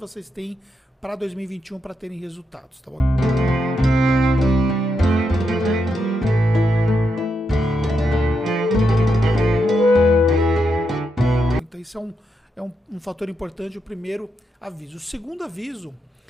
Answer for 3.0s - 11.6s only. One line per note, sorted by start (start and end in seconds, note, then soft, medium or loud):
3.00 3.48 C2 medium
3.00 3.17 C3 soft
3.18 3.46 C3 medium
3.18 3.27 F3 medium
3.22 3.28 A3 medium
3.28 3.33 E3 medium
3.28 3.35 G3 medium
3.35 3.77 F3 medium
3.35 3.82 A3 medium
3.48 3.76 C3 medium
3.77 4.57 C2 medium
3.77 4.95 C3 medium
3.77 4.36 C4 loud
3.84 4.41 E4 loud
4.08 4.38 G3 medium
4.38 4.97 G3 medium
4.38 4.68 C4 medium
4.38 5.02 D4 medium
4.69 4.99 G3 medium
4.99 5.19 F2 medium
4.99 5.28 F3 medium
4.99 5.28 A3 medium
5.03 5.32 C4 medium
5.30 5.90 F2 medium
5.30 5.59 F3 medium
5.30 5.36 F3 medium
5.34 5.43 G3 medium
5.34 5.39 A3 medium
5.40 5.45 A#3 medium
5.45 5.60 F3 medium
5.45 5.63 A3 medium
5.60 5.90 F3 medium
5.60 5.83 A3 medium
5.65 5.85 C4 medium
5.85 5.91 A3 soft
5.85 5.92 C4 medium
5.91 6.21 F3 medium
5.91 6.21 G3 medium
5.95 6.25 A#3 medium
6.22 7.04 A1 medium
6.22 7.15 E3 medium
6.22 6.87 A3 medium
6.26 7.15 A3 medium
6.55 6.85 E4 soft
6.88 7.17 A3 soft
7.18 7.48 E4 soft
7.49 8.30 D2 medium
7.49 7.79 A2 medium
7.49 8.10 D3 medium
7.49 7.83 E4 medium
7.81 7.86 A#2 medium
7.81 7.89 D4 medium
7.87 7.93 C#3 medium
7.87 7.95 E4 medium
7.95 8.39 A#2 medium
7.95 8.45 D4 medium
8.11 8.61 D4 soft
8.11 8.61 F4 soft
8.11 8.61 A4 soft
8.44 8.66 F3 medium
8.44 8.70 A4 medium
8.68 8.76 G3 medium
8.68 8.78 A#4 medium
8.74 9.53 A1 medium
8.74 9.33 A3 medium
8.79 8.86 F3 medium
8.79 8.87 A4 medium
8.87 8.95 E3 medium
8.87 8.96 G4 medium
8.96 9.04 F3 medium
8.96 9.05 A4 medium
9.06 9.11 E3 medium
9.06 9.13 G4 medium
9.11 9.18 F3 medium
9.11 9.20 A4 medium
9.20 9.34 E3 medium
9.20 9.37 G4 medium
9.34 9.63 F3 medium
9.34 9.83 D4 soft
9.34 9.83 F4 soft
9.34 9.64 A4 medium
9.65 10.21 G#3 medium
9.69 10.28 B4 medium
9.95 10.74 E2 medium
9.95 10.54 E3 medium
10.26 10.82 E3 medium
10.26 10.84 G#4 medium
10.55 11.04 D4 soft
10.55 11.05 E4 soft
10.55 11.05 G#4 medium
10.88 11.01 D3 medium
10.88 10.97 F#4 medium
11.17 11.59 B1 medium
11.17 11.59 B2 medium
11.17 11.45 B2 medium
11.17 11.50 E4 medium
11.49 11.59 E3 medium
11.49 11.59 G#4 medium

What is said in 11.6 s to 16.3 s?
Então isso é um é um, um fator importante, o primeiro aviso. O segundo aviso,